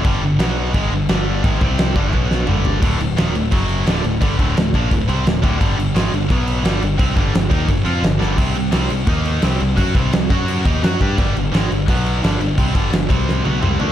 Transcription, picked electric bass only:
X:1
M:4/4
L:1/8
Q:1/4=172
K:none
V:1 name="Picked electric bass" clef=bass
G,,, G,,, B,,,2 ^G,,, =G,,, G,,,2 | ^G,,, C,,2 =G,,, B,,,2 G,,,2 | D,,, D,,, _E,,, D,,, ^F,,,2 D,,, D,,, | G,,, D,,, D,,, _B,,, D,,, C,, D,,, D,,, |
G,,, G,,, ^G,,, =G,,, B,,,2 G,,, G,,, | C,, G,,, G,,, _E,, G,,, F,, G,,, G,,, | C,, C,, C,, C,, _E,,2 C,, C,, | ^F,, C,, C,, F,,2 _E,, F,, G,, |
G,,, G,,, ^G,,, =G,,, B,,,2 G,,, G,,, | C,, G,,, G,,, C,,2 B,,, C,, D,, |]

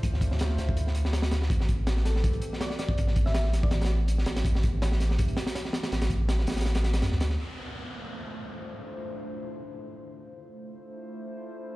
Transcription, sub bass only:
X:1
M:4/4
L:1/16
Q:"Swing 16ths" 1/4=163
K:Dm
V:1 name="Sub bass" clef=bass
D,,6 D,,8 D,,2 | A,,,8 =B,,,2 z6 | A,,,6 A,,,8 A,,,2 | A,,,8 =B,,,2 z6 |
A,,,6 A,,,6 ^F,, D,,3 | z16 | z16 | z16 |]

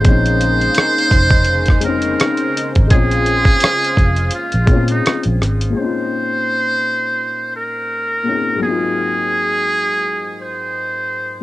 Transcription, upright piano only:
X:1
M:4/4
L:1/8
Q:"Swing 16ths" 1/4=84
K:Bbm
V:1 name="Upright piano"
[A,CDE]3 z2 [A,CDE]2 z | [A,CDF]3 z2 [A,CDF]2 z | [B,,A,CDEF]6- [B,,A,CDEF] [B,,A,CDEA] | [A,,G,B,CEF]8 |]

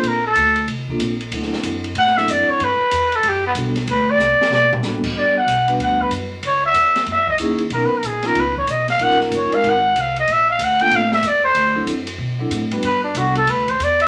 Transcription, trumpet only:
X:1
M:4/4
L:1/8
Q:"Swing" 1/4=188
K:G
V:1 name="Trumpet"
_B A3 z4 | z4 f e d ^c | B3 A G B, z2 | B d3 d G z2 |
d f3 f B z2 | ^c e3 e ^d z2 | (3^A B A _A ^A B ^c ^d =f | _g _B _d =f g2 f _e |
e =f ^f g =f e d c- | c2 z6 | B D F A B c d e |]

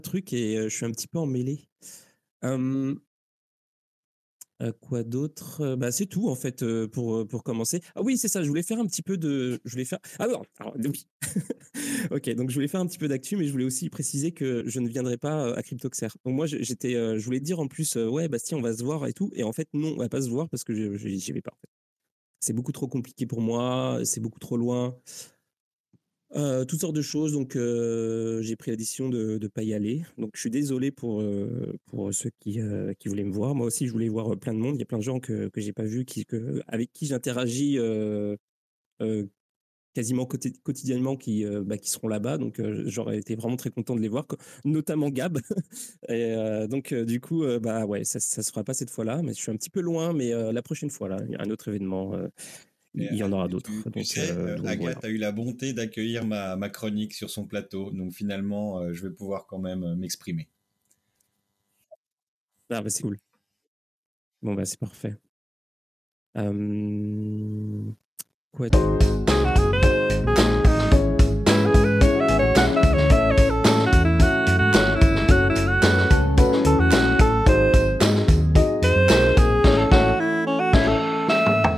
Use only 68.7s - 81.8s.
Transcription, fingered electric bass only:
X:1
M:4/4
L:1/16
Q:1/4=110
K:A
V:1 name="Fingered electric bass" clef=bass
G,,,2 G,,,2 ^B,,,2 F,,,3 z G,,, _B,,, B,,,2 A,,,2 | G,,,2 G,,,2 G,,2 G,,3 z G,,, A,,, B,,, z C,, D,, | A,,,2 A,,,2 A,,2 E,,3 z F,, G,, G,,,2 =G,,,2 | F,,,2 F,,,2 F,,2 C,,3 z D,, E,, _B,,,2 A,,,2 |
G,,,2 G,,,2 G,,2 ^D,,3 z =F,, ^F,, B,,,2 _B,,,2 | A,,,2 A,,,2 z4 A,,,2 z6 |]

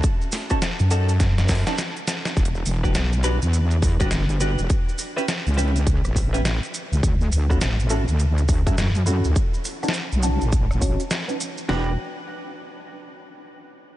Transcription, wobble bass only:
X:1
M:4/4
L:1/16
Q:"Swing 16ths" 1/4=103
K:Edor
V:1 name="Wobble bass" clef=bass
z4 z F,,6 z4 z | E,,,2 E,,,2 B,,,3 E,,4 G,,, G,,,3 E,,, | z4 z C,,4 A,,,4 z2 C,, | D,,2 D,,2 A,,,3 D,,4 F,, F,,3 D,, |
z4 z B,,,2 A,,,4 z4 z | E,,,2 z12 z2 |]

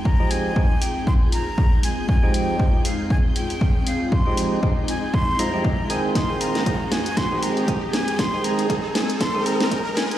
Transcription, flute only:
X:1
M:4/4
L:1/8
Q:"Swing 16ths" 1/4=118
K:Fm
V:1 name="Flute"
b a2 g c' b2 a | a g2 f a g2 f | c' z2 a c' b2 a | c' b2 a c' b2 a |
c' b2 a c' b2 a |]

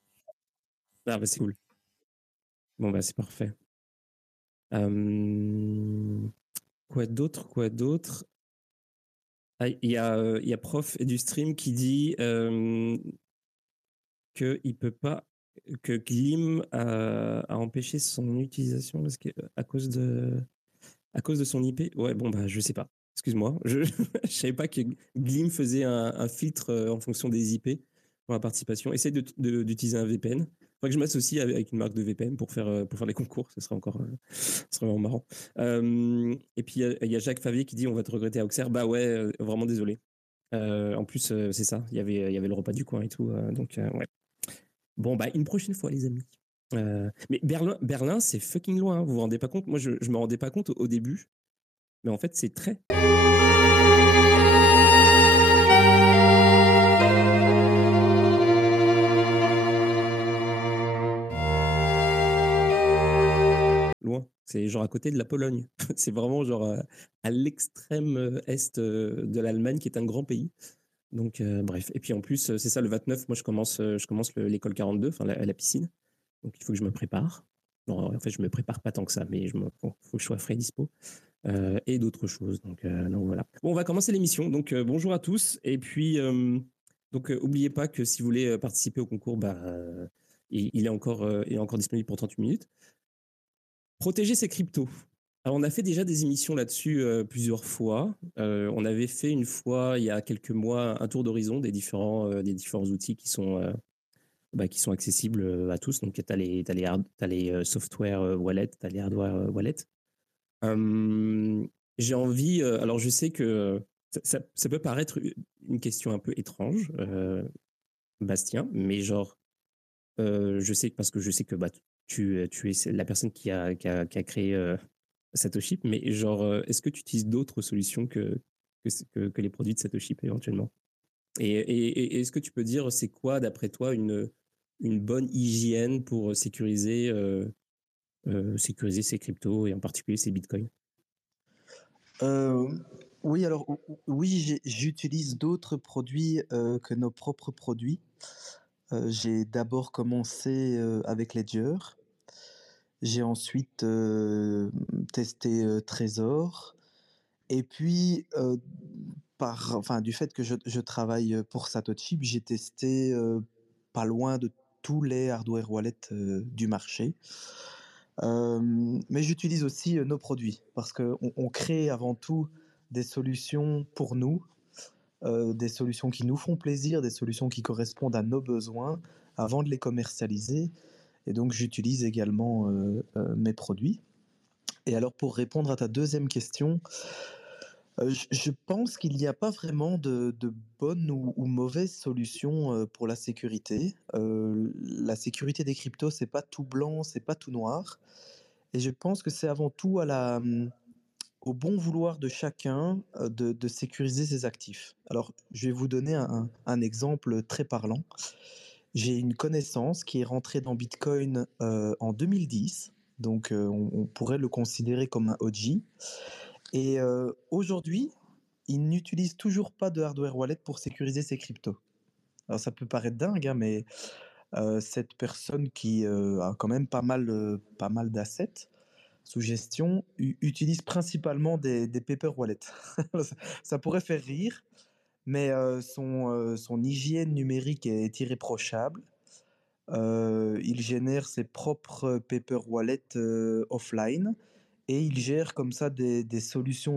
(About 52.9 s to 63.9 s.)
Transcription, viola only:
X:1
M:6/8
L:1/16
Q:3/8=44
K:Bbmix
V:1 name="Viola"
A2 B2 A2 B6- | B6 c2 A2 G2 | F8- F z3 | z6 G6 |]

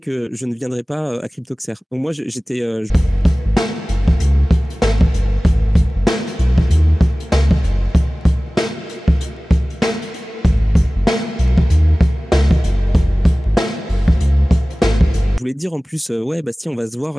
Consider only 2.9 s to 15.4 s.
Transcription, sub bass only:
X:1
M:4/4
L:1/16
Q:"Swing 16ths" 1/4=96
K:F#dor
V:1 name="Sub bass" clef=bass
F,,,3 G,,, z2 F,,,2 C,,2 z2 G,,,2 =G,,,2 | G,,,3 F,,, z2 B,,,2 D,,2 z2 C,,2 F,,,2 | z16 | G,,,3 F,,, z2 B,,,2 D,,2 z2 C,,2 F,,,2- |
F,,,3 G,,, z2 F,,,2 C,,2 z2 G,,,2 =G,,,2 |]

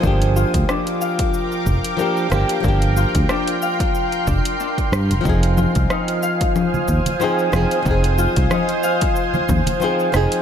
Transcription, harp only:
X:1
M:4/4
L:1/16
Q:"Swing 16ths" 1/4=92
K:Fdor
V:1 name="Harp"
z2 F2 D2 f2 z4 B2 z2 | z2 F2 D2 f2 z2 D2 D2 z2 | z2 F z E2 f2 z4 c2 z2 | z2 F z E2 f2 z4 c2 z2 |]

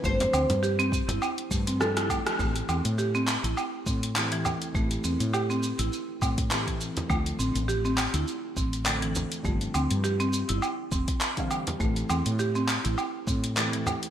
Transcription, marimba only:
X:1
M:4/4
L:1/16
Q:"Swing 16ths" 1/4=102
K:Am
V:1 name="Marimba"
A, z C z G C2 E z2 A, C A E A, z | A, z C z G C2 E z2 C z2 E, z2 | A, z C z G C2 E z2 C z2 E, z2 | A, z C z G C2 E z2 C z2 E, z2 |
A, z C z G C2 E z2 C z2 E, z2 | A, z C z G C2 E z2 C z2 E, z2 |]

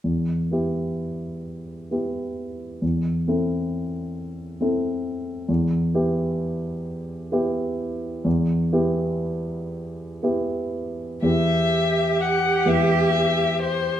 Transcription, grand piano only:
X:1
M:6/8
L:1/8
Q:3/8=43
K:Em
V:1 name="Grand piano"
E,, [B,EG]3 [B,EG]2 | E,, [CEA]3 [CEA]2 | E,, [B,EG]3 [B,EG]2 | E,, [B,EG]3 [B,EG]2 |
[E,,B,EG]3 [E,,B,EG]3 |]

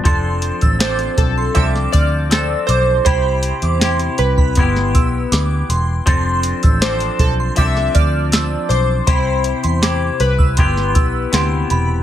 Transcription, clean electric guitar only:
X:1
M:4/4
L:1/8
Q:1/4=80
K:Flyd
V:1 name="Clean electric guitar"
[F,CDA]2 [F,CDA]2 [F,CDA]2 [F,CDA]2 | [C,EG]2 [C,EG]2 [B,EG]4 | [F,CDA]2 [F,CDA]2 [F,CDA]4 | [C,EG]2 [C,EG]2 [B,EG]2 [C,B,EG]2 |]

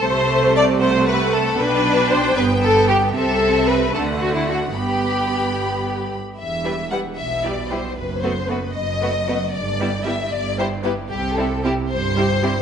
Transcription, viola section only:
X:1
M:6/8
L:1/16
Q:3/8=76
K:G
V:1 name="Viola section"
A,6 A,6 | D6 B,6 | C6 A,6 | B,8- B, z3 |
[K:Em] z2 [G,E]2 [G,E]2 z2 [G,E]2 [G,E]2 | z2 [A,B,]2 [A,B,]2 z2 [A,B,]2 [A,B,]2 | z2 [G,B,]2 [G,B,]2 z2 [G,B,]2 [G,B,]2 | z2 [G,C]2 [G,C]2 z2 [G,C]2 [G,C]2 |]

